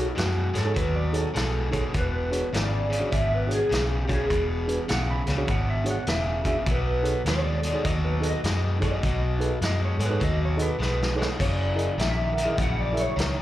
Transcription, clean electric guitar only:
Already playing: F#4
1.97 B4
2.54 D5
3.12 E5
3.34 B4
3.53 G#4
4.04 G4
4.12 G#4
6.71 B4
7.27 D5
7.84 D#5
8.04 B4
8.25 D#5
8.83 D#5
11.40 D5
12.00 E5
12.60 F#5
12.80 D5
12.99 C#5

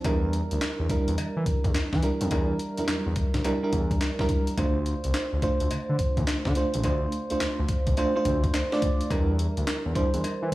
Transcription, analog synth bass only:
0.05 E2
0.52 D2
0.79 E2
1.08 E2
1.18 E3
1.36 E3
1.64 E2
1.93 E3
2.21 F2
2.31 E2
2.78 E2
2.88 E2
3.06 E2
3.34 D2
3.73 E2
4.58 D2
5.05 C2
5.33 D2
5.61 D2
5.71 D3
5.89 D3
6.17 D2
6.46 D3
6.74 A1
6.84 D2
7.31 D2
7.41 D2
7.59 D2
7.87 C2
8.25 D2
9.11 E2
9.57 D2
9.85 E2
10.14 E2
10.24 E3
10.42 E3

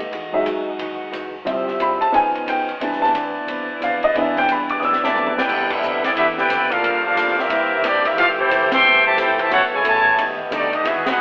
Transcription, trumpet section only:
5.03 G4 D5 E5 A5
5.36 E4 B4 D5 G5
5.70 D4 G4 B4 E5
6.04 B3 E4 G4 D5
6.16 D4 G4 B4 E5
6.38 E4 B4 D5 G5
6.70 D4 A4 A#4 F5
7.05 D4 A4 A#4 F5
7.38 C4 G4 A#4 E5
7.84 A#3 E4 G4 D5
8.06 C4 G4 A#4 E5
8.18 C4 G4 A4 F5
8.39 E4 A4 C5 G5
8.72 A4 E5 G5 C6
9.06 G4 C5 E5 A5
9.19 E4 A4 C5 G5
9.40 G4 C5 E5 A5
9.52 E4 A4 C#5 F#5
9.73 E4 A4 C#5 G#5
9.86 E4 C#5 G#5 A5
10.53 A3 D#4 G4 D5
10.74 A3 D4 G4 D#5
10.86 B3 F#4 G#4 E5
11.09 D#4 G#4 B4 F#5

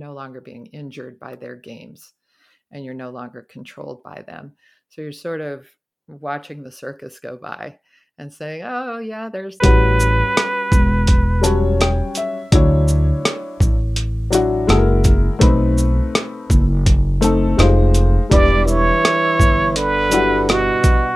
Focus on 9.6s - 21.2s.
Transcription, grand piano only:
9.62 G3 C#4 F#4 B4
11.41 F#3 G3 C#4 A5
11.46 C#5
11.81 G5
12.17 E5
12.52 F#3 D4 E4 C#5
14.30 F#3 D4 E4 F#4
14.67 G#3 E4 F#4 A4
14.77 A#4
15.39 A3 C4 D#4 B4
17.21 A3 C4 D#4 A4
17.57 G3 D#4 F4 C5
17.63 G#3
18.29 G3 D4 E4 B4
20.10 F#3 D4 E4 F#4
20.16 G3

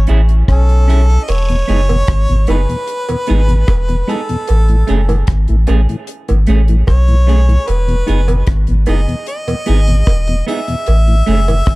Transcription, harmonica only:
0.52 A4
1.24 D#5
1.31 C#5
2.50 B4
4.10 A4
6.89 C#5
7.68 B4
8.88 D#5
9.28 D#5
10.48 E5

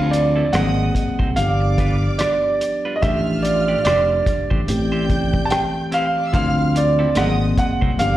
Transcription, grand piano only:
Already playing: F5
0.11 D5
0.53 F#5
1.36 F5
2.19 D5
2.96 D#5
3.02 E5
3.43 D5
3.85 D5
5.45 A5
5.51 G5
5.94 F5
6.34 F5
6.77 D5
7.18 F#5
7.59 F#5
7.99 F5

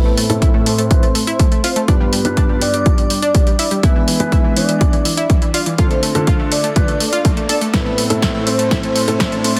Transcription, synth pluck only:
0.05 A3
0.17 A3
0.30 A3
0.42 E4
0.54 A3
0.66 A3
0.78 A3
1.03 A3
1.15 A3
1.27 E4
1.40 A3
1.52 A3
1.64 F4
1.76 A3
1.88 D4
2.00 G3
2.13 G3
2.25 G3
2.37 D4
2.49 G3
2.61 G3
2.74 G3
2.98 G3
3.10 G3
3.22 D4
3.35 G3
3.47 G3
3.59 E4
3.71 G3
3.83 E4
3.96 E3
4.08 E3
4.20 E3
4.32 E4
4.44 E3
4.57 E3
4.69 E3
4.93 E3
5.05 E3
5.17 E4
5.30 E3
5.42 E3
5.54 F4
5.66 E3
5.78 F4
5.91 A3
6.03 A3
6.15 A3
6.27 F4
6.39 A3
6.52 A3
6.64 A3
6.88 A3
7.00 A3
7.13 F4
7.25 A3
7.37 A3
7.49 A4
7.61 A3
7.74 E4
7.86 A3
7.98 A3
8.10 A3
8.22 E4
8.35 A3
8.47 A3
8.59 A3
8.71 E4
8.83 A3
8.95 A3
9.08 A3
9.20 E4
9.32 A3
9.44 A3

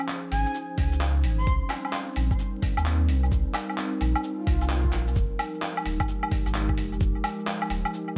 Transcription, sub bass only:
0.31 G#1
0.78 C#2
1.23 G#1
1.47 C2
2.16 A#1
2.77 D#2
3.09 C2
3.31 C2
4.01 A#1
4.47 C2
4.93 A#1
5.08 C2
5.16 F1
5.85 D#1
6.46 G#1
6.78 F1
7.01 F1
7.70 D#1

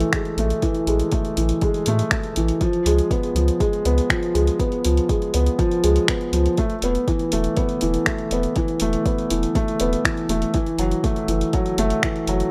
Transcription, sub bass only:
0.37 A1
0.87 A1
1.37 A1
1.87 A2
2.36 A1
2.86 C#2
3.35 C#2
3.85 C#2
4.35 C#2
4.85 C#2
5.34 C#2
5.84 C#2
6.32 C#2
6.82 E1
7.33 E1
7.83 E1
8.31 E1
8.81 E1
9.31 E1
9.80 E1
10.29 E1
10.78 F#1
11.28 F#1
11.78 F#1
12.27 F#1

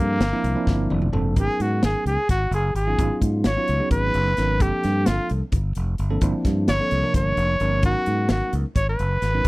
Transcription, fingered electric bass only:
Already playing: G2
0.20 G1
0.44 C2
0.67 G1
0.91 F1
1.14 F1
1.37 G#1
1.60 G#2
1.84 G#1
2.05 C#2
2.29 G#1
2.51 F#1
2.75 G#1
2.99 G#1
3.21 G#2
3.45 G#1
3.69 C#2
3.90 G#1
4.15 F#1
4.38 G#1
4.60 G1
4.85 G2
5.08 G1
5.31 C2
5.52 G1
5.77 F1
5.99 G1
6.21 G1
6.45 G2
6.69 G1
6.92 C2
7.14 G1
7.37 F1
7.61 G1
7.83 G#1
8.07 G#2
8.30 G#1
8.53 C#2
8.75 G#1
9.00 F#1
9.22 G#1
9.44 G#1

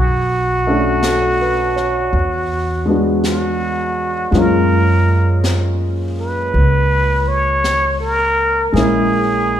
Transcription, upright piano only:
0.67 A3 C#4 D4
0.72 F#4
1.05 A4
1.41 B4
1.76 C#5
2.85 G#3 B3 D4
2.90 F#4
4.31 A#2 G#3
4.35 C#4 F4
8.72 G#3 A#3 C#4
8.77 E4

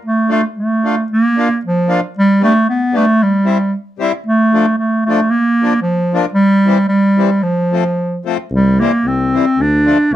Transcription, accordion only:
0.29 A3 D4 F4
0.84 A3 D4 F4
1.37 A#3 D4 F4
1.87 A#3 D4 F4
2.40 G3 B3 D4
2.93 G3 B3 D4
3.45 G3 C4 E4
3.99 G3 C4 E4
4.53 F3 A3 D4
5.08 F3 A3 D4
5.62 F3 A#3 D4
6.13 F3 A#3 D4
6.66 E3 G3 C4
7.17 E3 G3 C4
7.72 F3 A3 C4
8.25 F3 A3 C4
8.80 E3 G3 C4
9.33 E3 G3 C4
9.85 F3 A3 D4

